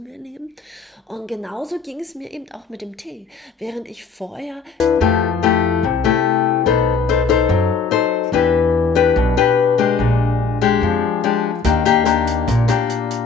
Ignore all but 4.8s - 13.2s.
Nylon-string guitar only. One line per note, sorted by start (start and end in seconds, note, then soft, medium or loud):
4.80 5.00 D3 soft
4.80 4.98 D4 medium
4.80 4.98 E4 medium
4.80 4.98 B4 medium
5.01 5.82 F3 soft
5.01 5.28 A3 soft
5.01 5.28 E4 soft
5.01 5.28 G4 medium
5.43 5.84 A3 medium
5.43 5.84 E4 medium
5.43 5.84 G4 medium
5.84 6.65 C3 medium
6.04 6.63 A3 medium
6.04 6.64 E4 medium
6.04 6.64 G4 medium
6.66 7.47 B3 medium
6.66 6.93 D#4 medium
6.66 6.93 A4 soft
6.66 6.94 C5 medium
7.09 7.21 D#4 medium
7.09 7.21 A4 medium
7.09 7.21 C5 medium
7.29 7.88 D#4 medium
7.29 7.88 A4 medium
7.29 7.88 C5 medium
7.50 8.31 F#3 medium
7.91 8.31 D#4 medium
7.91 8.31 A4 medium
7.91 8.31 C5 medium
8.33 9.14 E3 soft
8.33 8.92 D4 soft
8.33 8.92 G4 soft
8.33 8.92 B4 medium
8.95 9.33 D4 medium
8.95 9.34 G4 medium
8.95 9.34 B4 medium
9.17 9.97 B2 medium
9.37 9.75 D4 medium
9.37 9.75 G4 medium
9.37 9.75 B4 medium
9.78 10.58 G#3 medium
9.78 10.58 D4 medium
9.78 10.58 G4 medium
10.00 10.80 A#2 soft
10.61 11.20 G#3 medium
10.61 11.20 D4 medium
10.61 11.21 G4 medium
10.83 11.63 F3 medium
11.24 11.50 G#3 medium
11.24 11.50 D4 medium
11.24 11.51 G4 medium
11.64 12.45 D#3 soft
11.64 11.82 A#3 soft
11.64 11.82 D4 soft
11.64 11.83 G4 medium
11.85 12.03 A#3 medium
11.85 12.03 D4 medium
11.85 12.03 G4 medium
12.05 12.65 A#3 medium
12.05 12.65 D4 medium
12.05 12.65 G4 medium
12.48 13.25 A#2 medium
12.68 13.25 A#3 medium
12.68 13.25 D4 medium
12.68 13.25 G4 medium